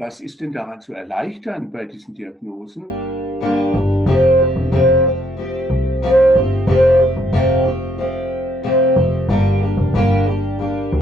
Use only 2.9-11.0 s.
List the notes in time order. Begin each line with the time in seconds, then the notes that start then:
Already playing: G1 G3 A#3 D4 G4
3.40 G2 D3 G3 A#3 D4 G4
3.74 G1 G3 A#3 D4 G4
4.06 F1 F2 C3 F3 A3 C4 G4
4.39 F3 A3 C4 G4
4.56 E1
4.72 F1 F2 C3 F3 A3 C4 G4
5.05 F3 A3 C4 G4
5.37 F3 A3 C4 G4
5.70 C2
6.02 F2 C3 F3 A3 C4 G4
6.35 G1 F3 A3 C4 G4
6.67 F1 F2 C3 F3 A3 C4 G4
7.00 F3 A3 C4 G4
7.17 G1
7.33 F1 F2 C3 F3 A3 C4 G4
7.65 F3 A3 C4 G4
7.98 F3 A3 C4 G4
8.63 F2 C3 F3 A3 C4 G4
8.96 F1 F3 A3 C4 G4
9.29 G1 G2 D3 G3 A#3 D4 G4
9.61 G3 A#3 D4 G4
9.77 F1
9.94 G1 G2 D3 G3 A#3 D4 G4
10.26 G3 A#3 D4 G4
10.59 G3 A#3 D4 G4
10.92 D2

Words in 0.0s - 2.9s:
was ist denn daran zu erleichtern bei diesen Diagnosen,